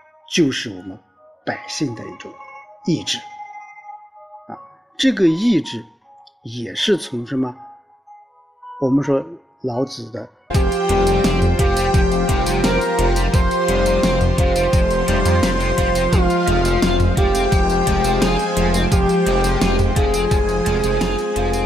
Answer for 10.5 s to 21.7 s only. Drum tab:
HH |xxxxxxxxxxxxxxxx|xxxxxxxxxxxxxxxx|xxxxxxxxxxxxxxxx|xxxxxxxxxxxxxxxx|
TB |xx-xxx-xxx-xxx-x|xx-xxx-xxx-xxx-x|xx-xxx-xxx-xxx-x|xx-xxx-xxx-xxx-x|
SD |----o-------o---|----o-------o---|----o-------o---|----o-------o---|
T2 |--o--o----------|-----o----o-----|--o--o----------|-----o----o-----|
BD |o-----o-o-o-----|o-----o-o-----o-|o-----o-o-o-----|o-----o-o-------|